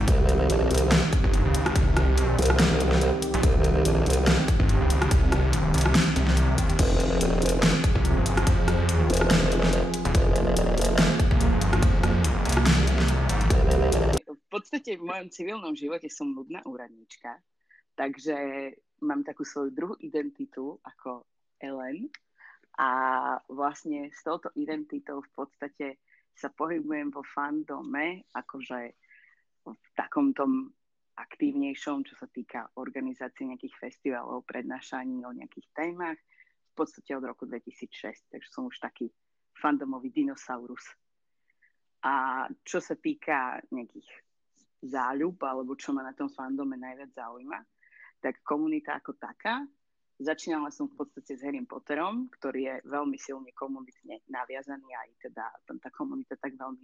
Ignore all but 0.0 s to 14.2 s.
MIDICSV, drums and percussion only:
0, 0, Header, 1, 2, 480
1, 0, Start_track
1, 0, Key_signature, -4, "minor"
1, 0, Tempo, 419580
1, 89, Time_signature, 4, 2, 24, 8
1, 16221, End_track
2, 0, Start_track
2, 0, Title_t, "Drums"
2, 88, Note_on_c, 9, 42, 74
2, 89, Note_on_c, 9, 36, 119
2, 203, Note_off_c, 9, 36, 0
2, 203, Note_off_c, 9, 42, 0
2, 329, Note_on_c, 9, 42, 51
2, 444, Note_off_c, 9, 42, 0
2, 569, Note_on_c, 9, 42, 81
2, 683, Note_off_c, 9, 42, 0
2, 808, Note_on_c, 9, 42, 47
2, 852, Note_off_c, 9, 42, 0
2, 852, Note_on_c, 9, 42, 58
2, 888, Note_off_c, 9, 42, 0
2, 888, Note_on_c, 9, 42, 76
2, 1003, Note_off_c, 9, 42, 0
2, 1048, Note_on_c, 9, 37, 54
2, 1048, Note_on_c, 9, 38, 111
2, 1048, Note_on_c, 9, 42, 73
2, 1163, Note_off_c, 9, 37, 0
2, 1163, Note_off_c, 9, 38, 0
2, 1163, Note_off_c, 9, 42, 0
2, 1289, Note_on_c, 9, 36, 105
2, 1289, Note_on_c, 9, 42, 51
2, 1403, Note_off_c, 9, 36, 0
2, 1403, Note_off_c, 9, 42, 0
2, 1420, Note_on_c, 9, 36, 61
2, 1528, Note_on_c, 9, 42, 52
2, 1534, Note_off_c, 9, 36, 0
2, 1643, Note_off_c, 9, 42, 0
2, 1768, Note_on_c, 9, 42, 78
2, 1882, Note_off_c, 9, 42, 0
2, 1900, Note_on_c, 9, 37, 82
2, 1900, Note_on_c, 9, 42, 35
2, 2009, Note_off_c, 9, 42, 0
2, 2009, Note_on_c, 9, 36, 113
2, 2009, Note_on_c, 9, 42, 78
2, 2015, Note_off_c, 9, 37, 0
2, 2123, Note_off_c, 9, 36, 0
2, 2123, Note_off_c, 9, 42, 0
2, 2249, Note_on_c, 9, 37, 85
2, 2249, Note_on_c, 9, 42, 51
2, 2363, Note_off_c, 9, 37, 0
2, 2363, Note_off_c, 9, 42, 0
2, 2489, Note_on_c, 9, 42, 78
2, 2604, Note_off_c, 9, 42, 0
2, 2729, Note_on_c, 9, 42, 46
2, 2772, Note_off_c, 9, 42, 0
2, 2772, Note_on_c, 9, 42, 60
2, 2809, Note_off_c, 9, 42, 0
2, 2809, Note_on_c, 9, 42, 76
2, 2860, Note_on_c, 9, 37, 82
2, 2923, Note_off_c, 9, 42, 0
2, 2969, Note_on_c, 9, 38, 113
2, 2969, Note_on_c, 9, 42, 75
2, 2974, Note_off_c, 9, 37, 0
2, 3083, Note_off_c, 9, 38, 0
2, 3083, Note_off_c, 9, 42, 0
2, 3209, Note_on_c, 9, 42, 48
2, 3323, Note_off_c, 9, 42, 0
2, 3340, Note_on_c, 9, 38, 35
2, 3448, Note_on_c, 9, 42, 51
2, 3454, Note_off_c, 9, 38, 0
2, 3562, Note_off_c, 9, 42, 0
2, 3688, Note_on_c, 9, 42, 77
2, 3802, Note_off_c, 9, 42, 0
2, 3819, Note_on_c, 9, 42, 35
2, 3928, Note_off_c, 9, 42, 0
2, 3928, Note_on_c, 9, 36, 111
2, 3928, Note_on_c, 9, 42, 78
2, 4042, Note_off_c, 9, 42, 0
2, 4043, Note_off_c, 9, 36, 0
2, 4168, Note_on_c, 9, 42, 50
2, 4282, Note_off_c, 9, 42, 0
2, 4408, Note_on_c, 9, 42, 84
2, 4522, Note_off_c, 9, 42, 0
2, 4648, Note_on_c, 9, 42, 49
2, 4692, Note_off_c, 9, 42, 0
2, 4692, Note_on_c, 9, 42, 62
2, 4728, Note_off_c, 9, 42, 0
2, 4728, Note_on_c, 9, 42, 81
2, 4843, Note_off_c, 9, 42, 0
2, 4888, Note_on_c, 9, 37, 56
2, 4888, Note_on_c, 9, 38, 111
2, 4888, Note_on_c, 9, 42, 75
2, 5003, Note_off_c, 9, 37, 0
2, 5003, Note_off_c, 9, 38, 0
2, 5003, Note_off_c, 9, 42, 0
2, 5129, Note_on_c, 9, 36, 103
2, 5129, Note_on_c, 9, 42, 54
2, 5243, Note_off_c, 9, 36, 0
2, 5243, Note_off_c, 9, 42, 0
2, 5260, Note_on_c, 9, 36, 60
2, 5369, Note_on_c, 9, 42, 51
2, 5374, Note_off_c, 9, 36, 0
2, 5483, Note_off_c, 9, 42, 0
2, 5609, Note_on_c, 9, 42, 79
2, 5723, Note_off_c, 9, 42, 0
2, 5740, Note_on_c, 9, 37, 86
2, 5740, Note_on_c, 9, 42, 37
2, 5848, Note_off_c, 9, 42, 0
2, 5848, Note_on_c, 9, 42, 80
2, 5849, Note_on_c, 9, 36, 117
2, 5854, Note_off_c, 9, 37, 0
2, 5962, Note_off_c, 9, 42, 0
2, 5963, Note_off_c, 9, 36, 0
2, 6089, Note_on_c, 9, 37, 82
2, 6089, Note_on_c, 9, 42, 53
2, 6203, Note_off_c, 9, 37, 0
2, 6203, Note_off_c, 9, 42, 0
2, 6328, Note_on_c, 9, 42, 85
2, 6443, Note_off_c, 9, 42, 0
2, 6568, Note_on_c, 9, 42, 51
2, 6612, Note_off_c, 9, 42, 0
2, 6612, Note_on_c, 9, 42, 64
2, 6648, Note_off_c, 9, 42, 0
2, 6648, Note_on_c, 9, 42, 81
2, 6699, Note_on_c, 9, 37, 83
2, 6762, Note_off_c, 9, 42, 0
2, 6808, Note_on_c, 9, 38, 110
2, 6808, Note_on_c, 9, 42, 80
2, 6813, Note_off_c, 9, 37, 0
2, 6923, Note_off_c, 9, 38, 0
2, 6923, Note_off_c, 9, 42, 0
2, 7048, Note_on_c, 9, 42, 52
2, 7163, Note_off_c, 9, 42, 0
2, 7179, Note_on_c, 9, 38, 36
2, 7288, Note_on_c, 9, 42, 55
2, 7294, Note_off_c, 9, 38, 0
2, 7402, Note_off_c, 9, 42, 0
2, 7528, Note_on_c, 9, 42, 83
2, 7529, Note_on_c, 9, 36, 61
2, 7643, Note_off_c, 9, 36, 0
2, 7643, Note_off_c, 9, 42, 0
2, 7660, Note_on_c, 9, 42, 39
2, 7767, Note_off_c, 9, 42, 0
2, 7767, Note_on_c, 9, 42, 86
2, 7767, Note_on_c, 9, 49, 78
2, 7769, Note_on_c, 9, 36, 122
2, 7882, Note_off_c, 9, 42, 0
2, 7882, Note_off_c, 9, 49, 0
2, 7883, Note_off_c, 9, 36, 0
2, 8008, Note_on_c, 9, 42, 56
2, 8122, Note_off_c, 9, 42, 0
2, 8248, Note_on_c, 9, 42, 87
2, 8362, Note_off_c, 9, 42, 0
2, 8487, Note_on_c, 9, 42, 51
2, 8532, Note_off_c, 9, 42, 0
2, 8532, Note_on_c, 9, 42, 68
2, 8568, Note_off_c, 9, 42, 0
2, 8568, Note_on_c, 9, 42, 80
2, 8683, Note_off_c, 9, 42, 0
2, 8728, Note_on_c, 9, 37, 51
2, 8728, Note_on_c, 9, 38, 113
2, 8728, Note_on_c, 9, 42, 83
2, 8842, Note_off_c, 9, 37, 0
2, 8842, Note_off_c, 9, 38, 0
2, 8842, Note_off_c, 9, 42, 0
2, 8968, Note_on_c, 9, 36, 106
2, 8969, Note_on_c, 9, 42, 54
2, 9082, Note_off_c, 9, 36, 0
2, 9083, Note_off_c, 9, 42, 0
2, 9100, Note_on_c, 9, 36, 60
2, 9209, Note_on_c, 9, 42, 54
2, 9214, Note_off_c, 9, 36, 0
2, 9323, Note_off_c, 9, 42, 0
2, 9448, Note_on_c, 9, 42, 81
2, 9563, Note_off_c, 9, 42, 0
2, 9580, Note_on_c, 9, 37, 83
2, 9580, Note_on_c, 9, 42, 39
2, 9688, Note_off_c, 9, 42, 0
2, 9688, Note_on_c, 9, 36, 127
2, 9688, Note_on_c, 9, 42, 87
2, 9694, Note_off_c, 9, 37, 0
2, 9802, Note_off_c, 9, 42, 0
2, 9803, Note_off_c, 9, 36, 0
2, 9929, Note_on_c, 9, 37, 75
2, 9929, Note_on_c, 9, 42, 55
2, 10043, Note_off_c, 9, 37, 0
2, 10043, Note_off_c, 9, 42, 0
2, 10169, Note_on_c, 9, 42, 88
2, 10283, Note_off_c, 9, 42, 0
2, 10409, Note_on_c, 9, 42, 53
2, 10452, Note_off_c, 9, 42, 0
2, 10452, Note_on_c, 9, 42, 65
2, 10488, Note_off_c, 9, 42, 0
2, 10488, Note_on_c, 9, 42, 83
2, 10539, Note_on_c, 9, 37, 81
2, 10602, Note_off_c, 9, 42, 0
2, 10648, Note_on_c, 9, 38, 115
2, 10648, Note_on_c, 9, 42, 80
2, 10654, Note_off_c, 9, 37, 0
2, 10762, Note_off_c, 9, 38, 0
2, 10762, Note_off_c, 9, 42, 0
2, 10888, Note_on_c, 9, 42, 54
2, 11002, Note_off_c, 9, 42, 0
2, 11019, Note_on_c, 9, 38, 41
2, 11128, Note_on_c, 9, 42, 53
2, 11134, Note_off_c, 9, 38, 0
2, 11243, Note_off_c, 9, 42, 0
2, 11367, Note_on_c, 9, 42, 83
2, 11482, Note_off_c, 9, 42, 0
2, 11500, Note_on_c, 9, 42, 40
2, 11608, Note_off_c, 9, 42, 0
2, 11608, Note_on_c, 9, 36, 122
2, 11608, Note_on_c, 9, 42, 83
2, 11722, Note_off_c, 9, 42, 0
2, 11723, Note_off_c, 9, 36, 0
2, 11848, Note_on_c, 9, 42, 56
2, 11962, Note_off_c, 9, 42, 0
2, 12087, Note_on_c, 9, 42, 84
2, 12202, Note_off_c, 9, 42, 0
2, 12328, Note_on_c, 9, 42, 50
2, 12372, Note_off_c, 9, 42, 0
2, 12372, Note_on_c, 9, 42, 66
2, 12408, Note_off_c, 9, 42, 0
2, 12408, Note_on_c, 9, 42, 84
2, 12522, Note_off_c, 9, 42, 0
2, 12568, Note_on_c, 9, 37, 47
2, 12568, Note_on_c, 9, 38, 123
2, 12568, Note_on_c, 9, 42, 75
2, 12682, Note_off_c, 9, 37, 0
2, 12682, Note_off_c, 9, 38, 0
2, 12682, Note_off_c, 9, 42, 0
2, 12808, Note_on_c, 9, 36, 115
2, 12808, Note_on_c, 9, 42, 51
2, 12922, Note_off_c, 9, 36, 0
2, 12923, Note_off_c, 9, 42, 0
2, 12939, Note_on_c, 9, 36, 67
2, 13048, Note_on_c, 9, 42, 53
2, 13054, Note_off_c, 9, 36, 0
2, 13163, Note_off_c, 9, 42, 0
2, 13287, Note_on_c, 9, 42, 83
2, 13402, Note_off_c, 9, 42, 0
2, 13419, Note_on_c, 9, 37, 78
2, 13419, Note_on_c, 9, 42, 37
2, 13528, Note_off_c, 9, 42, 0
2, 13528, Note_on_c, 9, 36, 127
2, 13528, Note_on_c, 9, 42, 77
2, 13533, Note_off_c, 9, 37, 0
2, 13642, Note_off_c, 9, 36, 0
2, 13642, Note_off_c, 9, 42, 0
2, 13768, Note_on_c, 9, 37, 75
2, 13768, Note_on_c, 9, 42, 51
2, 13882, Note_off_c, 9, 37, 0
2, 13882, Note_off_c, 9, 42, 0
2, 14008, Note_on_c, 9, 42, 86
2, 14122, Note_off_c, 9, 42, 0
2, 14248, Note_on_c, 9, 42, 47
2, 14292, Note_off_c, 9, 42, 0
2, 14292, Note_on_c, 9, 42, 64
2, 14328, Note_off_c, 9, 42, 0
2, 14328, Note_on_c, 9, 42, 79
2, 14379, Note_on_c, 9, 37, 80
2, 14443, Note_off_c, 9, 42, 0
2, 14488, Note_on_c, 9, 38, 120
2, 14488, Note_on_c, 9, 42, 74
2, 14494, Note_off_c, 9, 37, 0
2, 14602, Note_off_c, 9, 38, 0
2, 14602, Note_off_c, 9, 42, 0
2, 14728, Note_on_c, 9, 42, 54
2, 14842, Note_off_c, 9, 42, 0
2, 14861, Note_on_c, 9, 38, 38
2, 14969, Note_on_c, 9, 42, 54
2, 14975, Note_off_c, 9, 38, 0
2, 15083, Note_off_c, 9, 42, 0
2, 15209, Note_on_c, 9, 42, 81
2, 15323, Note_off_c, 9, 42, 0
2, 15340, Note_on_c, 9, 42, 36
2, 15448, Note_on_c, 9, 36, 122
2, 15449, Note_off_c, 9, 42, 0
2, 15449, Note_on_c, 9, 42, 81
2, 15563, Note_off_c, 9, 36, 0
2, 15563, Note_off_c, 9, 42, 0
2, 15688, Note_on_c, 9, 42, 51
2, 15803, Note_off_c, 9, 42, 0
2, 15929, Note_on_c, 9, 42, 77
2, 16043, Note_off_c, 9, 42, 0
2, 16169, Note_on_c, 9, 42, 47
2, 16221, Note_off_c, 9, 42, 0
2, 16221, End_track
0, 0, End_of_file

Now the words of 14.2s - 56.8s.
v podstate v mojom civilnom živote som nudná úradníčka, takže mám takú svoju druhú identitu ako Ellen a vlastne s touto identitou v podstate sa pohybujem vo fandome, akože v takom tom aktívnejšom, čo sa týka organizácie nejakých festivalov, prednášaní o nejakých témach, v podstate od roku 2006, takže som už taký fandomový dinosaurus. A čo sa týka nejakých záľub, alebo čo ma na tom fandome najviac zaujíma, tak komunita ako taká, začínala som v podstate s Harry Potterom, ktorý je veľmi silne komunitne naviazaný, aj teda tam tá komunita tak veľmi